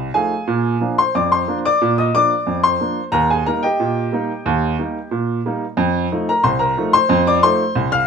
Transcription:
0.14 F3 A3 D#4 G#4 F5 G#5
0.47 A#2
0.80 F3 A#3 D4
0.98 C5 C6
1.15 F2 D5 D6
1.32 C5 C6
1.48 F3 A#3 D4
1.65 D5 D6
1.82 A#2
1.98 D#5 D#6
2.14 F3 A#3 D4 D5 D6
2.47 F2
2.63 C5 C6
2.80 F3 A#3 D4
3.12 D#2 A#4 A#5
3.30 G#4 G#5
3.46 G3 A#3 D#4 A#4 A#5
3.63 G4 D#5 G5
3.80 A#2
4.12 G3 A#3 D#4
4.46 D#2
4.79 G3 A#3 D#4
5.11 A#2
5.46 G3 A#3 D#4
5.77 F2
6.12 F3 A3 D#4
6.29 A#4 A#5
6.44 C2 C5 C6
6.59 A#4 A#5
6.77 F3 A3 D#4
6.93 C5 C6
7.09 F2
7.27 D5 D6
7.43 F3 A3 D#4 C5 C6
7.75 C2
7.92 F5 F6

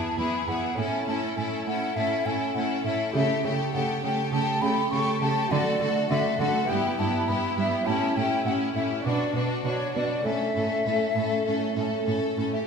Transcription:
Already playing: E2 G#3 B3 E4 G#4 A5
0.18 E2 B3 E4 G#4 B5
0.48 E2 B3 E4 G#4 F#5
0.73 A3 C#4 E4
0.78 A2 C#4 E4 A4 G#5
1.07 A2 C#4 E4 A4 A5
1.37 A2 C#4 E4 A4 G#5
1.67 A2 C#4 E4 A4 F#5
1.96 A2 C#4 E4 A4 E5
2.26 A2 C#4 E4 A4 G#5
2.55 A2 C#4 E4 A4 F#5
2.84 A2 C#4 E4 A4 E5
3.10 A3 E4 G4
3.15 C#3 G4 A4 E5
3.43 C#3 A3 G4 A4
3.74 C#3 A3 G4 A4 F#5
4.03 C#3 A3 G4 A4 G5
4.32 C#3 A3 G4 A4 A5
4.62 C#3 A3 G4 A4 B5
4.91 C#3 A3 G4 A4 C#6
5.21 C#3 A3 G4 A4 A5
5.47 A3 F#4
5.51 D3 A3 F#4 A4 D5
5.80 D3 A3 F#4 A4
6.10 D3 A3 F#4 A4 E5
6.39 D3 A3 F#4 A4 F#5
6.64 B3 E4 G4
6.69 G2 B3 E4 G4 G5
6.98 G2 B3 E4 G4 A5
7.27 G2 B3 E4 G4 B5
7.56 G2 B3 E4 G4 E5
7.83 A2 C#4 E4 G4 A5
7.87 A2 E4
8.16 A2 C#4 E4 G4 G5
8.45 A2 C#4 E4 G4 F#5
8.75 A2 C#4 E4 G4 E5
9.01 D4 F#4
9.05 B2 D4 F#4 D5
9.34 B2 D4 F#4 B4
9.64 B2 D4 F#4 C#5
9.94 B2 D4 F#4 D5
10.21 A2 A3 C#4 A4
10.25 A2 E5
10.54 A2 A3 C#4 A4
10.84 A2 A3 C#4 A4
11.15 A2 A3 C#4 A4
11.45 A2 A3 C#4 A4
11.76 A2 A3 C#4 A4
12.06 A2 A3 C#4 A4
12.35 A2 A3 C#4 A4
12.53 G4 E5

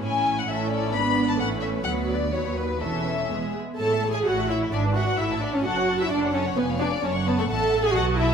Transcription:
0.03 A1 A2 C#4 E4 G#5
0.38 F#5
0.48 A1 A2 C#4 E4 A4 E5
0.71 D5
0.93 G#1 G#2 B3 D4 B4 B5
1.29 A5
1.39 A1 A2 A3 C#4 F#5
1.61 E5
1.84 D2 F#3 B3 B4 F#5
2.08 D5
2.32 D#2 F#3 B3 B4 C#5
2.56 B4
2.81 E1 E2 E3 C#4 A4 E5
3.30 E1 E2 G#3 B3 G#4
3.78 A1 A2 E4 A4 C#5 A5
3.92 A4 E5
4.03 E4 C#5
4.13 G#4 A4 E5 G#5
4.25 A1 A2 E4 F#4 C#5 F#5
4.38 A4 E5
4.50 E4 C#5 E5
4.63 A4 E5
4.73 G#1 G#2 D4 G#4 D5 E5
4.84 B4 D5
4.96 F#4 G#4 E5 F#5
5.07 B4 D5
5.18 A1 A2 E4 A4 E5
5.31 C#5 A5
5.42 D4 A4 D5 E5
5.53 C#4 C#5 A5
5.64 F#1 F#2 F#4 A4 F#5 A5
5.77 C#5 F#5
5.89 A4 A5
6.00 E4 C#5 E5 F#5
6.11 F#1 F#2 D4 A4 D5 A5
6.24 C#5 F#5
6.33 C#4 A4 C#5 A5
6.46 C#5 F#5
6.57 F1 F2 B3 B4 G#5
6.70 C#5 F5
6.80 D4 B4 D5 G#5
6.91 C#5 F5
7.03 F#1 F#2 C#4 C#5 A5
7.14 F#5 C#6
7.26 B3 B4 C#5 A5
7.38 A3 A4 F#5 C#6
7.49 A1 A2 A4 E5 F#5 A5
7.84 G#4 G#5
7.94 B1 B2 F#4 D#5 F#5 A5
8.17 E4 E5

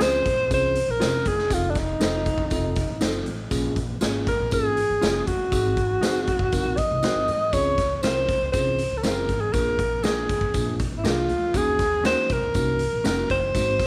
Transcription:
Already playing: C#2
0.00 C4 C#4 F4 G#4 C5, snare, closed hi-hat, tambourine
0.25 A#1, kick, closed hi-hat
0.50 C2 C4 C#4 F4 G#4 C5, kick, closed hi-hat, tambourine
0.75 closed hi-hat
0.88 A#1 A#4
0.99 F1 C4 C#4 F4 G#4 A#4 C5, snare, closed hi-hat, tambourine
1.25 F#1 G#4, kick, closed hi-hat
1.39 snare
1.50 F1 C4 D#4 F4 A4, kick, closed hi-hat, tambourine
1.70 D4
1.75 D#4, kick, snare, closed hi-hat
2.00 F1 C4 D#4 F4 A4 C5, snare, closed hi-hat, tambourine
2.26 kick, closed hi-hat
2.38 F#1, kick
2.50 F1 C4 D#4 F4 A4, kick, closed hi-hat, tambourine
2.76 kick, closed hi-hat
2.89 A1
3.01 F#1 C4 D#4 F4 A4 C5, snare, closed hi-hat, tambourine
3.26 A1, closed hi-hat
3.51 A#1 A#3 C#4 F4 G#4, kick, closed hi-hat, tambourine
3.76 kick, closed hi-hat
4.01 G#1 A#3 C#4 F4 G#4 C#5, snare, closed hi-hat, tambourine
4.27 A#4, kick, closed hi-hat
4.40 A#1
4.51 G#1 A#3 C#4 F4 G#4, kick, closed hi-hat, tambourine
4.77 closed hi-hat
4.90 G#1
5.01 F1 A#3 C#4 F4 G#4 C#5, snare, closed hi-hat, tambourine
5.22 G#4
5.26 F#1 F#4, kick, closed hi-hat
5.52 G#1 C4 D#4 F#4 G#4, kick, closed hi-hat, tambourine
5.77 kick, closed hi-hat
6.01 F#1 C4 D#4 F#4 G#4 C5, snare, closed hi-hat, tambourine
6.27 kick, closed hi-hat
6.39 G#1, kick
6.52 F#1 C4 D#4 F#4 A#4, kick, closed hi-hat, tambourine
6.65 A#1
6.77 D#5, kick, closed hi-hat
6.91 C2
7.03 C4 D#4 F#4 A#4 C5, muted upright bass stroke, snare, closed hi-hat, tambourine
7.16 G#1
7.28 G#2, closed hi-hat
7.53 C#2 C4 C#4 F4 G#4 C#5, kick, closed hi-hat, tambourine
7.78 kick, snare, closed hi-hat
7.97 C#5
8.02 C2 C4 C#4 F4 A#4 C5, snare, closed hi-hat, tambourine
8.28 kick, closed hi-hat
8.41 C#2
8.52 C2 C4 C#4 F4 G#4 C5, kick, closed hi-hat, tambourine
8.78 closed hi-hat
8.91 C#2
8.97 A4
9.02 F#1 C4 C#4 F4 G#4 A#4 C5, snare, closed hi-hat, tambourine
9.29 G#1, kick, closed hi-hat
9.41 G#4
9.53 A#1 A#3 D4 F4 G#4 A#4, kick, closed hi-hat, tambourine
9.79 kick, closed hi-hat
10.04 A#3 D4 F4 G#4 A#4, snare, closed hi-hat, tambourine
10.29 G#1, kick, closed hi-hat
10.41 kick
10.54 A#1 A#3 D4 F4 G#4, kick, closed hi-hat, tambourine
10.79 kick, closed hi-hat
10.92 G#1
10.98 E4
11.04 C2 A#3 D4 F4 G#4 A#4, snare, closed hi-hat, tambourine
11.29 D2, closed hi-hat
11.54 D#2 A#3 C#4 D#4 F#4 G#4, kick, closed hi-hat, tambourine
11.79 kick, snare, closed hi-hat
12.04 A#3 C#4 D#4 F#4 A#4 C5, snare, closed hi-hat, tambourine
12.29 C2 A#4, kick, closed hi-hat
12.43 C#2
12.54 C2 A#3 C#4 D#4 F#4, kick, closed hi-hat, tambourine
12.79 closed hi-hat
12.93 A#1
13.04 F1 A#3 C#4 D#4 F#4 A#4, snare, closed hi-hat, tambourine
13.30 F#1 C5, kick, closed hi-hat
13.55 G#1 G#3 C4 D#4 F#4, kick, closed hi-hat, tambourine
13.80 kick, snare, closed hi-hat

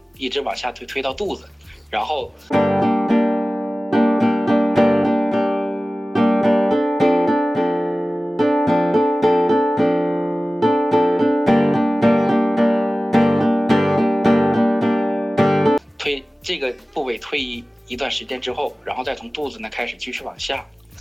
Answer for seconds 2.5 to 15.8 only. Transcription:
2.52 G2 D3 G3 A#3 D4 G4
2.82 G3 A#3 D4 G4
3.08 G3 A#3 D4 G4
3.93 G3 A#3 D4 G4
4.20 G3 A#3 D4 G4
4.47 G3 A#3 D4 G4
4.76 G2 D3 G3 A#3 D4 G4
5.05 G3 A#3 D4 G4
5.31 G3 A#3 D4 G4
6.15 G3 A#3 D4 G4
6.43 G3 A#3 D4 G4
6.71 C4 D4 A4
7.00 F3 C4 D4 A4
7.27 C4 D4 A4
7.55 F3 C4 D4 A4
8.39 C4 D4 A4
8.67 F3 C4 D4 A4
8.94 C4 D4 A4
9.22 F3 C4 D4 A4
9.49 C4 D4 A4
9.77 F3 C4 D4 A4
10.62 C4 D4 A4
10.91 F3 C4 D4 A4
11.19 C4 D4 A4
11.46 G2 D3 G3 A#3 D4 G4
11.74 G3 A#3 D4 G4
12.02 G2 D3 G3 A#3 D4 G4
12.29 G3 A#3 D4 G4
12.57 G3 A#3 D4 G4
13.13 G2 D3 G3 A#3 D4 G4
13.41 G3 A#3 D4 G4
13.69 G2 D3 G3 A#3 D4 G4
13.98 G3 A#3 D4 G4
14.24 G2 D3 G3 A#3 D4 G4
14.54 G3 A#3 D4 G4
14.81 G3 A#3 D4 G4
15.37 G2 D3 G3 A#3 D4 G4
15.65 C4 D4 A4

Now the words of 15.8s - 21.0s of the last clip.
推这个部位推一一段时间之后，然后再从肚子呢开始继续往下。